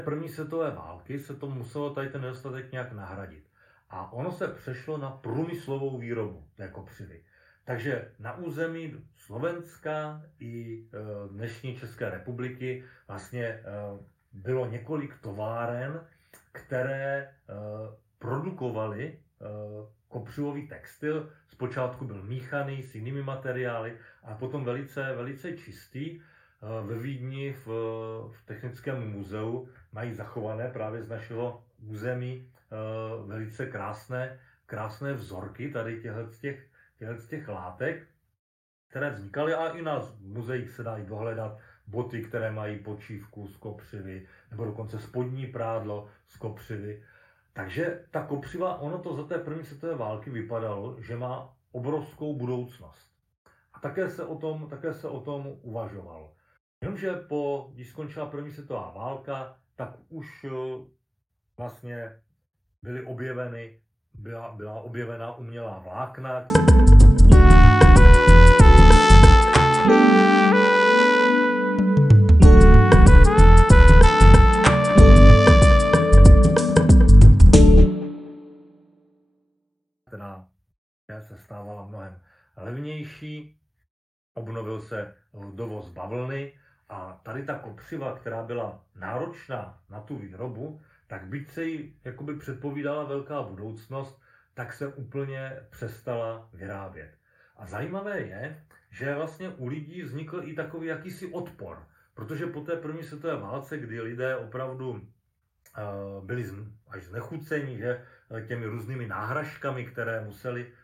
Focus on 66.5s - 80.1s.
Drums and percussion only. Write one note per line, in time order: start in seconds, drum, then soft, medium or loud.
66.55 cross-stick loud
66.55 high conga medium
66.55 shaker medium
66.68 kick loud
66.68 cross-stick medium
66.68 shaker medium
66.87 shaker soft
67.00 low conga medium
67.00 shaker medium
67.19 shaker soft
67.32 kick loud
67.32 low conga medium
67.32 shaker medium
67.50 high conga medium
67.50 shaker medium
67.63 mid tom medium
67.81 kick medium
67.81 cross-stick loud
67.81 high conga medium
67.81 shaker medium
67.96 kick loud
67.96 low conga medium
67.96 shaker loud
68.14 shaker medium
68.27 high conga medium
68.27 shaker medium
68.47 shaker medium
68.59 kick loud
68.59 shaker medium
68.77 high conga medium
68.77 shaker medium
68.90 cross-stick medium
68.90 open hi-hat medium
68.90 shaker medium
69.10 high conga medium
69.10 shaker medium
69.23 kick loud
69.23 cross-stick loud
69.23 shaker medium
69.42 shaker soft
69.54 clap loud
69.54 low conga medium
69.54 shaker medium
69.74 shaker soft
71.79 high tom medium
71.97 mid tom medium
72.10 mid tom loud
72.29 floor tom loud
72.42 kick loud
72.42 low conga medium
72.42 shaker medium
72.61 high conga medium
72.61 shaker medium
72.74 mid tom medium
72.92 kick medium
72.92 cross-stick loud
72.92 high conga medium
72.92 shaker soft
73.06 kick loud
73.06 low conga medium
73.06 shaker medium
73.24 shaker medium
73.38 high conga medium
73.38 shaker medium
73.57 shaker soft
73.70 kick loud
73.70 shaker medium
73.88 high conga medium
73.88 shaker soft
74.01 cross-stick medium
74.01 shaker medium
74.20 high conga medium
74.20 shaker medium
74.34 kick loud
74.34 cross-stick medium
74.34 shaker medium
74.53 shaker soft
74.65 clap loud
74.65 low conga medium
74.65 shaker medium
74.85 shaker soft
74.98 kick loud
74.98 low conga medium
74.98 shaker medium
75.16 high conga medium
75.16 shaker medium
75.29 mid tom medium
75.47 kick medium
75.47 cross-stick loud
75.47 high conga medium
75.47 shaker medium
75.62 kick loud
75.62 low conga medium
75.62 shaker medium
75.80 shaker medium
75.93 cross-stick loud
75.93 high conga medium
75.93 shaker medium
76.13 shaker soft
76.25 kick loud
76.25 shaker medium
76.43 high conga medium
76.43 shaker medium
76.57 cross-stick medium
76.57 open hi-hat medium
76.57 shaker medium
76.76 cross-stick loud
76.76 high conga medium
76.76 shaker medium
76.89 kick loud
76.89 high tom medium
76.89 shaker medium
77.08 shaker soft
77.21 mid tom loud
77.21 low conga medium
77.21 shaker medium
77.40 floor tom loud
77.40 shaker soft
77.53 kick loud
77.53 snare loud
77.53 open hi-hat medium
77.53 high conga medium